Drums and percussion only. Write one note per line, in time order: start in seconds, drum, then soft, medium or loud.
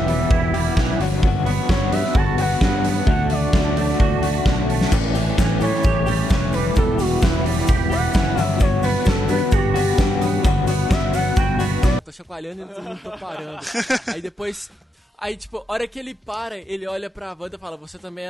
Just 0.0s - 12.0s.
0.08 open hi-hat medium
0.31 kick loud
0.54 open hi-hat medium
0.77 kick loud
0.77 snare loud
1.01 open hi-hat medium
1.23 kick loud
1.46 open hi-hat medium
1.69 kick loud
1.69 snare loud
1.92 open hi-hat medium
2.05 snare soft
2.15 kick loud
2.38 open hi-hat medium
2.61 kick loud
2.61 snare loud
2.84 open hi-hat medium
3.07 kick loud
3.30 open hi-hat medium
3.53 kick loud
3.53 snare loud
3.77 open hi-hat medium
3.89 snare soft
4.00 kick loud
4.23 open hi-hat medium
4.46 kick loud
4.46 snare loud
4.70 open hi-hat medium
4.81 snare medium
4.92 kick loud
4.92 crash medium
4.92 shaker loud
5.15 open hi-hat medium
5.15 shaker medium
5.38 kick loud
5.38 snare loud
5.38 shaker loud
5.60 open hi-hat medium
5.60 shaker medium
5.74 snare soft
5.83 kick loud
5.83 shaker medium
6.06 open hi-hat medium
6.06 shaker medium
6.29 kick loud
6.29 snare loud
6.29 shaker medium
6.52 open hi-hat loud
6.52 shaker medium
6.75 kick loud
6.75 shaker medium
6.99 open hi-hat medium
6.99 shaker medium
7.21 kick loud
7.21 snare loud
7.21 shaker loud
7.46 open hi-hat loud
7.59 snare soft
7.67 kick loud
7.67 shaker loud
7.91 open hi-hat medium
7.91 shaker medium
8.13 kick loud
8.13 snare loud
8.13 shaker medium
8.37 open hi-hat medium
8.37 shaker medium
8.60 kick loud
8.60 shaker loud
8.83 open hi-hat medium
8.83 shaker medium
9.05 kick loud
9.05 snare loud
9.05 shaker loud
9.28 open hi-hat medium
9.28 shaker medium
9.51 kick loud
9.51 shaker loud
9.76 open hi-hat medium
9.76 shaker medium
9.98 kick loud
9.98 snare loud
9.98 shaker loud
10.21 open hi-hat medium
10.21 shaker medium
10.44 kick loud
10.44 shaker loud
10.67 open hi-hat medium
10.67 shaker medium
10.91 kick loud
10.91 snare loud
10.91 shaker loud
11.13 open hi-hat loud
11.13 shaker medium
11.36 kick loud
11.36 shaker loud
11.59 open hi-hat medium
11.59 shaker medium
11.83 kick loud
11.83 snare medium
11.83 shaker loud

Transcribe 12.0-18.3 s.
Tô chacoalhando e não tô parando. Aí depois. Aí, tipo, hora que ele para, ele olha pra Wanda e fala, você também é